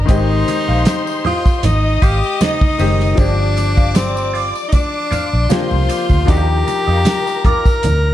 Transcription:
Already playing: tenor saxophone D#4
0.06 fingered electric bass G#1, grand piano D#3 G#3 C4, clean electric guitar G4, string section C5 C6, kick, closed hi-hat, tambourine
0.10 grand piano G4, clean electric guitar C5 D#5
0.48 muted clean electric guitar stroke, closed hi-hat, tambourine, muted conga
0.68 fingered electric bass A#1, clean electric guitar G4 C5 F5
0.85 muted clean electric guitar stroke, snare, closed hi-hat, tambourine, high conga
1.07 muted clean electric guitar stroke, tambourine
1.25 tenor saxophone F4, clean electric guitar G4 C5 D#5, open hi-hat, low conga
1.45 muted clean electric guitar stroke, kick, tambourine
1.63 fingered electric bass G#1, tenor saxophone D#4, string section D#5 D#6, muted clean electric guitar stroke, closed hi-hat, tambourine, muted conga, low conga
2.02 fingered electric bass G#1, clean electric guitar G4 C5 F5, tenor saxophone G4, kick, closed hi-hat, tambourine
2.23 muted clean electric guitar stroke, tambourine
2.41 tenor saxophone D#4, clean electric guitar G4 C5 D#5, snare, closed hi-hat, tambourine, high conga
2.61 muted clean electric guitar stroke, kick, high conga
2.78 fingered electric bass F#1, grand piano D#3 G#3 C4 G4, clean electric guitar G4 C5 D#5, open hi-hat, tambourine
3.00 snare, tambourine
3.15 fingered electric bass G1, grand piano F3 C4 D4, tenor saxophone D4, clean electric guitar F4 C5 D5, string section D5 D6, kick, closed hi-hat, tambourine
3.20 grand piano G4
3.56 muted clean electric guitar stroke, closed hi-hat, tambourine, muted conga
3.77 clean electric guitar F4 C5 F5, kick, tambourine
3.95 tenor saxophone C4, muted clean electric guitar stroke, snare, closed hi-hat, tambourine, high conga
4.16 muted clean electric guitar stroke, tambourine
4.33 clean electric guitar F4 C5 D5, open hi-hat
4.55 muted clean electric guitar stroke, tambourine
4.68 tenor saxophone D#4
4.72 tenor saxophone D4, muted clean electric guitar stroke, kick, closed hi-hat, tambourine, muted conga
5.11 clean electric guitar F4 C5 F5, muted fingered electric bass stroke, closed hi-hat, tambourine, low conga
5.31 fingered electric bass A#1, muted clean electric guitar stroke
5.49 grand piano F3 A#3 D4 G4, clean electric guitar F4 C5 D5, tenor saxophone F4, string section C5 C6, snare, closed hi-hat, tambourine, high conga
5.57 grand piano C4
5.71 fingered electric bass C2, muted clean electric guitar stroke, high conga
5.89 clean electric guitar F4 C5 D5, closed hi-hat, tambourine
6.09 fingered electric bass D2, kick, tambourine, high conga
6.25 fingered electric bass D#2, grand piano F3 D4 D#4, clean electric guitar F4 G4 D5, tenor saxophone G4, string section A#4 A#5, kick, closed hi-hat, tambourine
6.30 grand piano F#4
6.37 grand piano G4
6.67 muted clean electric guitar stroke, closed hi-hat, tambourine, muted conga
6.87 fingered electric bass F2, clean electric guitar F4 G4 D#5
7.05 muted clean electric guitar stroke, snare, closed hi-hat, tambourine, high conga
7.27 muted clean electric guitar stroke, tambourine
7.45 clean electric guitar F4 G4 D5, tenor saxophone A#4, kick, closed hi-hat, low conga
7.66 muted clean electric guitar stroke, kick, tambourine
7.83 fingered electric bass D2, muted clean electric guitar stroke, closed hi-hat, tambourine, muted conga, low conga

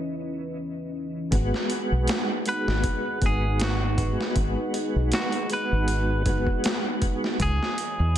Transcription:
Already playing: analog synth pad E3 C#4 B4 D#5
1.31 fingered electric bass G#1, tonewheel organ G#3 B3 F#4, analog synth pad D#4 G#4 B4 F#5, kick, closed hi-hat
1.54 snare
1.70 closed hi-hat
1.92 fingered electric bass B1
2.08 snare, closed hi-hat
2.46 tonewheel organ G#3 B3 F#4, clean electric guitar B4, closed hi-hat
2.68 fingered electric bass G#1, snare
2.84 kick, closed hi-hat
3.21 fingered electric bass G#1, tonewheel organ G#3 B3 F#4, kick, closed hi-hat
3.26 clean electric guitar G#4
3.60 snare, closed hi-hat
3.64 clean electric guitar F#4
3.98 kick, closed hi-hat
4.21 snare
4.36 fingered electric bass G#1, kick, closed hi-hat
4.74 closed hi-hat
4.96 fingered electric bass B1
5.12 clean electric guitar F#4, snare, closed hi-hat
5.32 closed hi-hat
5.50 tonewheel organ G#3 B3 F#4, clean electric guitar B4, closed hi-hat
5.72 fingered electric bass G#1
5.88 closed hi-hat
6.25 fingered electric bass F#1, tonewheel organ G#3 B3 F#4, kick, closed hi-hat
6.47 kick
6.64 snare, closed hi-hat
7.02 kick, closed hi-hat
7.24 snare
7.40 fingered electric bass C#2, analog synth pad E3 C#5 D#5 B5, clean electric guitar G#4, kick, closed hi-hat
7.63 snare
7.78 closed hi-hat
7.99 fingered electric bass E2

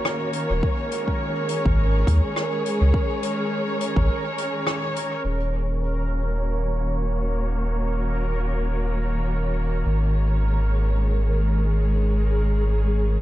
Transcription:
Already playing: string section D#3 A#3 C#4 F#4 C#5, synth texture A#4
0.05 cross-stick
0.33 closed hi-hat
0.50 sub bass D#1
0.63 kick
0.76 string section G#4
0.82 string section G#3
0.92 closed hi-hat
1.08 kick
1.49 closed hi-hat
1.65 sub bass G#1, kick
2.07 sub bass D#2, kick, closed hi-hat
2.36 cross-stick
2.66 closed hi-hat
2.81 sub bass C#2
2.94 kick
3.23 closed hi-hat
3.81 closed hi-hat
3.96 sub bass G#1, kick
4.38 closed hi-hat
4.67 cross-stick
4.96 closed hi-hat
5.24 sub bass D#1, string section D#3, synth texture A#4
5.38 string section A#3
5.92 string section F#4
9.86 sub bass G#1
9.96 string section G#3
10.60 string section G#4

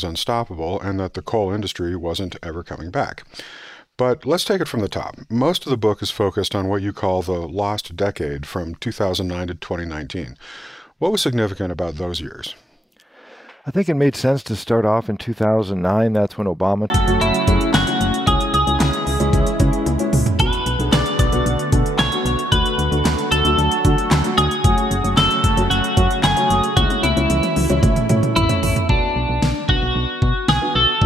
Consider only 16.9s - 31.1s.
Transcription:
Already playing: analog synth pad C#3 F#3 A3 F#4, clean electric guitar A4
16.94 fm bass F#1, kick, closed hi-hat
17.07 fm bass F#1, grand piano A3 C#4 F#4, closed hi-hat
17.21 fm bass F#1, clean electric guitar E4, closed hi-hat
17.34 closed hi-hat
17.47 fm bass F#2, grand piano A3 C#4 G#4, kick, closed hi-hat
17.61 closed hi-hat
17.74 fm bass F#1, clean electric guitar F#4, snare, clap, closed hi-hat
17.87 grand piano A3 C#4 E4, closed hi-hat
18.01 fm bass F#1, closed hi-hat
18.14 closed hi-hat
18.27 fm bass C#2, analog synth pad E3 G#3 E4, grand piano G#3 C#4 E4, clean electric guitar G#4, kick, closed hi-hat
18.41 closed hi-hat
18.54 fm bass C#2, clean electric guitar G#4, closed hi-hat
18.67 fm bass C#2, grand piano G#3 C#4 E4, closed hi-hat
18.80 fm bass C#2, snare, clap, closed hi-hat
18.93 closed hi-hat
19.07 fm bass C#2, open hi-hat
19.20 fm bass C#2, grand piano G#3 C#4 E4, closed hi-hat
19.33 fm bass C#2, kick, closed hi-hat
19.47 closed hi-hat
19.60 fm bass C#3, grand piano G#3 C#4 E4, kick, closed hi-hat
19.73 closed hi-hat
19.86 fm bass C#2, closed hi-hat, high tom
19.99 grand piano G#3 C#4 E4, closed hi-hat
20.13 fm bass C#2, mid tom, open hi-hat
20.26 closed hi-hat, floor tom
20.39 fm bass B1, analog synth pad D3 A3 B3 F#4, grand piano B3 D4 F#4, clean electric guitar B4, kick, closed hi-hat
20.53 closed hi-hat
20.66 fm bass B1, closed hi-hat
20.79 fm bass B1, grand piano B3 D4 G#4, closed hi-hat
20.93 fm bass B1, clean electric guitar D5, snare, clap, closed hi-hat
21.06 closed hi-hat
21.19 fm bass B1, clean electric guitar D5, kick, closed hi-hat
21.32 fm bass B1, grand piano B3 D4 F#4, closed hi-hat
21.46 fm bass B1, closed hi-hat
21.59 closed hi-hat
21.72 fm bass B2, grand piano B3 D4 A4, kick, closed hi-hat
21.86 closed hi-hat
21.99 fm bass B1, clean electric guitar C#5, snare, clap, closed hi-hat
22.12 grand piano B3 D4 F#4, closed hi-hat
22.25 fm bass B1, closed hi-hat
22.39 closed hi-hat
22.52 fm bass D2, analog synth pad F#3, grand piano A3 D4 F#4, clean electric guitar B4, kick, closed hi-hat
22.66 closed hi-hat
22.78 fm bass D2, closed hi-hat
22.92 fm bass D2, grand piano A3 D4 F#4, closed hi-hat
23.05 fm bass D2, snare, clap, closed hi-hat
23.19 closed hi-hat
23.31 fm bass D2, clean electric guitar A4, closed hi-hat
23.45 fm bass D2, grand piano A3 D4 F#4, closed hi-hat
23.58 fm bass D2, closed hi-hat
23.71 closed hi-hat
23.85 fm bass D3, grand piano A3 D4 F#4, kick, closed hi-hat
23.98 closed hi-hat
24.11 fm bass D2, snare, clap, closed hi-hat
24.24 grand piano A3 D4 F#4, closed hi-hat
24.38 fm bass D2, clean electric guitar G#4, closed hi-hat
24.51 closed hi-hat
24.64 fm bass F#1, analog synth pad C#3 F#3 A3, grand piano A3 C#4 F#4, kick, closed hi-hat
24.78 closed hi-hat
24.91 fm bass F#1, closed hi-hat
25.04 fm bass F#1, grand piano A3 C#4 F#4, closed hi-hat
25.17 fm bass F#1, clean electric guitar A4, snare, clap, closed hi-hat
25.31 closed hi-hat
25.44 fm bass F#1, kick, closed hi-hat
25.57 fm bass F#1, grand piano A3 C#4 F#4, closed hi-hat
25.70 fm bass F#1, clean electric guitar F#4, closed hi-hat
25.84 closed hi-hat
25.97 fm bass F#2, grand piano A3 C#4 F#4, kick, closed hi-hat
26.11 closed hi-hat
26.23 fm bass F#1, clean electric guitar G#4, snare, clap, closed hi-hat
26.37 grand piano A3 C#4 F#4, closed hi-hat
26.50 fm bass F#1, closed hi-hat
26.64 closed hi-hat
26.77 fm bass C#2, analog synth pad E3 E4, grand piano G#3 C#4 E4, clean electric guitar F#4, kick, closed hi-hat, high tom
26.90 closed hi-hat, high tom
27.03 fm bass C#2, clean electric guitar E4, closed hi-hat, high tom
27.17 fm bass C#2, grand piano G#3 C#4 E4, closed hi-hat, high tom
27.30 fm bass C#2, closed hi-hat, mid tom
27.43 closed hi-hat, mid tom
27.56 fm bass C#2, open hi-hat, mid tom
27.70 fm bass C#2, grand piano G#3 C#4 E4, closed hi-hat, mid tom
27.83 fm bass A1, grand piano A3 C#4 E4, analog synth pad A3, kick, closed hi-hat, mid tom
27.96 closed hi-hat, mid tom
28.09 fm bass A2, grand piano A3 C#4 E4, closed hi-hat, mid tom
28.23 closed hi-hat, mid tom
28.36 fm bass A1, clean electric guitar E4, closed hi-hat, floor tom
28.49 grand piano A3 C#4 E4, closed hi-hat, floor tom
28.63 fm bass A1, floor tom, open hi-hat
28.76 closed hi-hat, floor tom
28.89 fm bass B1, grand piano B3 D4 F#4, clean electric guitar D4, kick
29.16 fm bass B1
29.29 fm bass B1
29.42 fm bass B1, snare
29.69 fm bass B1, grand piano B3 D4 F#4, clean electric guitar F#4, kick
29.82 fm bass B1
29.95 fm bass B1
30.22 fm bass B2, kick
30.48 fm bass B1, clean electric guitar G#4, snare
30.62 grand piano B3 D4 F#4
30.75 fm bass B1, clean electric guitar A4
31.02 fm bass D2, grand piano A3 D4 F#4, kick

